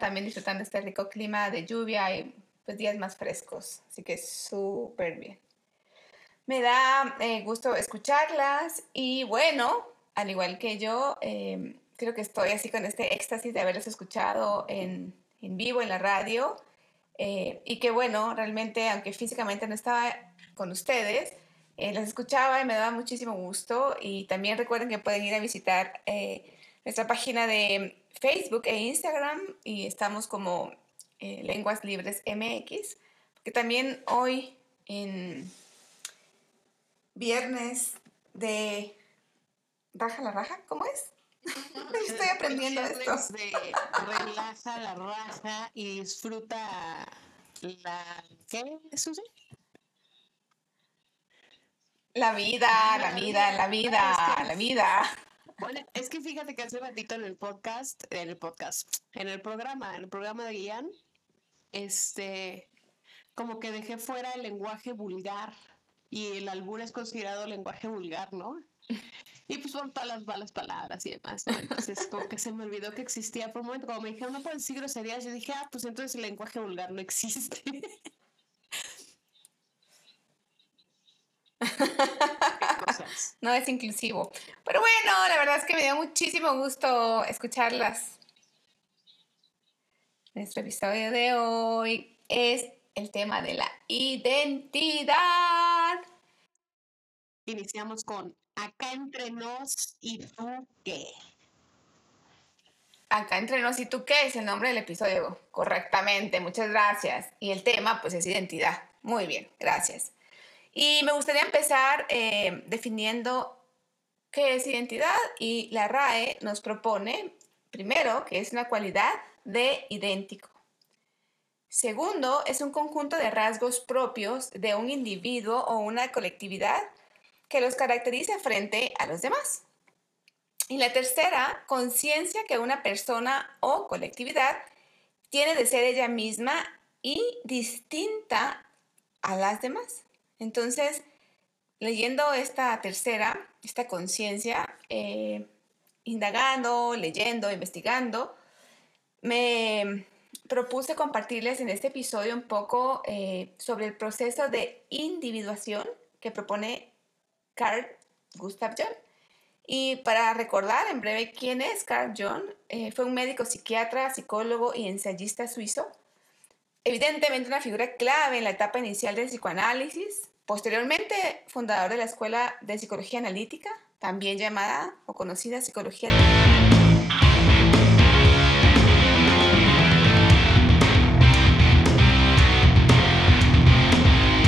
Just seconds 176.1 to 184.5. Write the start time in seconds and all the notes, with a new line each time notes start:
176.19 A1 A2 E3 A3, kick, crash
176.45 A#1 A#2 F3, kick
176.57 A1 A2 E3
176.70 A1 A2 E3, snare, crash
177.22 C#2 C#3 G#3, kick, crash
177.36 A1 A2 E3
177.48 A1 A2 E3, kick
177.60 A1 A2 E3
177.73 A1 A2 E3, snare, crash
177.99 A#1 A#2 F3, kick
178.11 C#2 C#3 G#3 C#4
178.25 kick, crash
178.63 A#1 A#2 F3, kick
178.76 A1 A2 E3, snare, crash
178.88 C#2 C#3 G#3, kick
179.02 F2 F3 C4
179.14 E2 E3 B3
179.28 F2 F3 C4 F4, snare
179.41 snare
179.53 A1 A2 E3, high tom
179.66 C#2 C#3 G#3, high tom
179.79 E2 E3 B3 E4, mid tom
179.92 mid tom
180.05 A1 A2 E3 A3, floor tom
180.17 floor tom
180.30 E1 E2 B2 E3, kick, ride bell
180.56 E1 E2 B2, kick
180.69 E1 E2 B2, kick
180.81 G#1 G#2 D#3, snare, ride bell
180.95 E1 E2 B2, kick
181.21 C2 C3 G3 C4, kick
181.34 ride bell
181.47 E1 E2 B2, kick
181.60 E1 E2 B2, kick
181.72 E1 E2 B2, kick
181.86 snare, ride bell
181.98 C2 C3 G3 C4, kick
182.37 B1 B2 F#3 B3, kick, ride bell
182.63 E1 E2 B2, kick
182.76 E1 E2 B2, kick
182.89 F1 F2 C3 F3, snare, ride bell
183.28 E1 E2 B2, kick
183.40 E1 E2 B2, kick, ride bell
183.54 E1 E2 B2, kick
183.66 F1 F2 C3 F3, kick
183.92 E1 E2 B2, snare, ride bell
184.04 G#1 G#2 D#3 G#3, kick
184.44 E1 E2 B2, kick